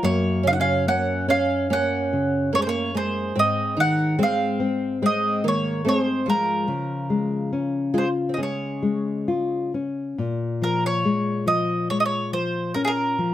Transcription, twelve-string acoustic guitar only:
0.03 0.42 A#3 medium
0.43 0.50 C#4 medium
0.51 0.57 D#4 medium
0.60 0.85 C#4 medium
0.88 1.26 C#4 medium
1.29 1.67 C#4 medium
1.70 2.49 C#4 medium
2.53 2.58 A#3 medium
2.58 2.65 G#3 medium
2.67 2.92 A#3 medium
2.95 3.32 G#3 medium
3.36 3.74 C4 medium
3.77 4.15 D#4 medium
4.19 4.98 C4 medium
5.03 5.41 C4 medium
5.44 5.82 A#3 medium
5.85 6.23 G#3 medium
6.26 7.90 F3 medium
7.94 8.04 G#3 medium
8.29 8.36 C4 soft
8.37 9.68 G#3 medium

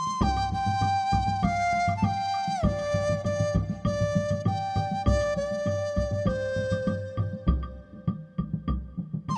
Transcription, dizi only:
0.00 0.25 C6 medium
0.23 0.52 G5 medium
0.53 1.36 G5 medium
1.36 1.45 G5 medium
1.44 1.96 F5 medium
1.97 2.06 A5 medium
2.05 2.66 G5 medium
2.65 3.24 D5 medium
3.25 3.56 D5 medium
3.86 4.42 D5 medium
4.47 5.03 G5 medium
5.06 5.34 D5 medium
5.37 6.28 D5 medium
6.27 7.17 C5 medium
9.29 9.37 C6 medium

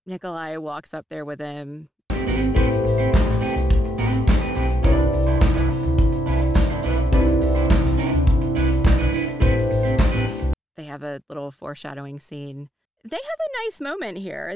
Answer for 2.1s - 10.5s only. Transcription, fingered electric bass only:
2.28 2.49 G#1 medium
2.57 2.78 A1 loud
2.85 3.06 A1 medium
3.28 3.38 A1 medium
3.56 3.66 C2 medium
3.99 4.20 A1 medium
4.57 4.77 B1 loud
4.85 5.06 C2 loud
5.13 5.34 C2 medium
5.56 5.67 C2 medium
5.85 5.95 D2 medium
6.28 6.49 C2 medium
6.85 7.06 B1 medium
7.13 7.34 C2 loud
7.42 7.63 C2 medium
7.85 7.95 C2 medium
8.13 8.24 D2 medium
8.57 8.77 C2 medium
8.85 9.06 B1 medium
9.42 9.63 A1 medium
9.71 9.92 A1 medium
10.14 10.24 A1 medium
10.42 10.52 C2 medium

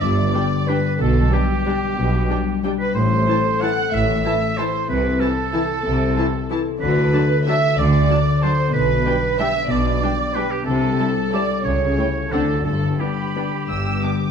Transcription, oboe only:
0.01 0.70 D5 medium
0.68 1.00 B4 medium
1.01 1.35 A4 medium
1.33 2.64 G4 medium
2.79 2.94 B4 medium
2.95 3.63 C5 medium
3.61 3.95 F#5 medium
3.94 4.59 E5 medium
4.57 4.89 C5 medium
4.89 5.21 B4 medium
5.20 6.50 A4 medium
6.81 7.43 B4 medium
7.48 7.80 E5 medium
7.79 8.44 D5 medium
8.43 8.73 C5 medium
8.73 9.37 B4 medium
9.39 9.73 E5 medium
9.71 10.36 D5 medium
10.35 10.52 B4 medium
10.51 10.65 G4 medium
10.66 11.31 A4 medium
11.34 11.66 D5 medium
11.65 12.33 C#5 medium
12.32 12.64 A4 medium
12.65 13.02 A4 medium
13.00 14.30 G4 soft

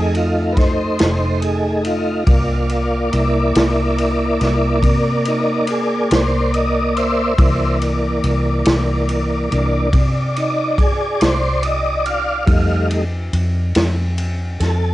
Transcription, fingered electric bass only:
0.00 0.96 F2 loud
1.01 2.24 F1 medium
2.27 3.09 C2 medium
3.13 3.53 C2 medium
3.56 4.37 C2 medium
4.41 4.80 C2 medium
4.83 6.07 C3 medium
6.12 7.35 C2 medium
7.39 8.20 C2 medium
8.24 8.63 C2 medium
8.67 9.48 C2 medium
9.52 9.91 C2 medium
9.94 11.17 C3 loud
11.22 12.45 C2 medium
12.47 13.29 F2 medium
13.33 13.73 F2 medium
13.76 14.57 F2 medium
14.60 14.94 F2 medium

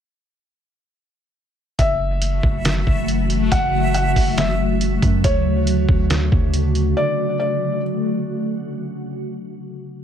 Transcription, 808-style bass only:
1.79 2.41 F#1 loud
2.43 2.85 F#1 loud
2.87 3.49 F#1 loud
3.52 4.14 F#1 loud
4.16 4.99 F#1 loud
5.02 5.23 F#2 loud
5.24 5.86 D2 loud
5.89 6.30 D2 loud
6.32 6.94 D2 loud

